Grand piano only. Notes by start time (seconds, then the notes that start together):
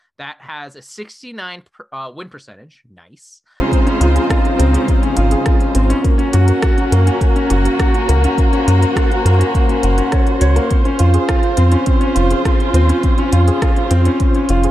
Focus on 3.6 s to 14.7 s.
Already playing: C4 C#4 F4 G#4
3.72 C4
3.86 C#4
4.01 F4
4.16 G#4
4.30 F4
4.45 C#4
4.58 C4
4.73 C#4
4.89 C4
5.03 C#4
5.17 F4
5.32 G#4
5.46 F4
5.61 C#4
5.75 C4
5.90 C#4
6.04 A#3
6.18 C#4
6.33 F#4
6.49 A#4
6.63 F#4
6.78 C#4
6.92 A#3
7.07 C#4
7.21 A#3
7.36 C#4
7.50 F#4
7.65 A#4
7.79 F#4
7.94 C#4
8.09 A#3
8.24 C#4
8.39 A#3
8.53 C#4
8.67 F#4
8.82 A#4
8.96 F#4
9.10 C#4
9.25 A#3
9.39 C#4
9.54 A#3
9.69 C#4
9.84 F#5
9.98 C#4
10.12 C#5
10.27 F#4
10.42 C#5
10.56 A#3
10.70 C4
10.85 C#4
10.99 F4
11.14 G#4
11.28 F4
11.43 C#4
11.57 C4
11.72 C#4
11.86 C4
12.01 C#4
12.15 F4
12.31 G#4
12.46 F4
12.60 C#4
12.74 C4
12.89 C#4
13.04 C4
13.18 C#4
13.33 F4
13.48 G#4
13.62 F4
13.77 C#4
13.91 C4
14.06 C#4
14.20 C4
14.35 C#4
14.50 F4
14.64 G#4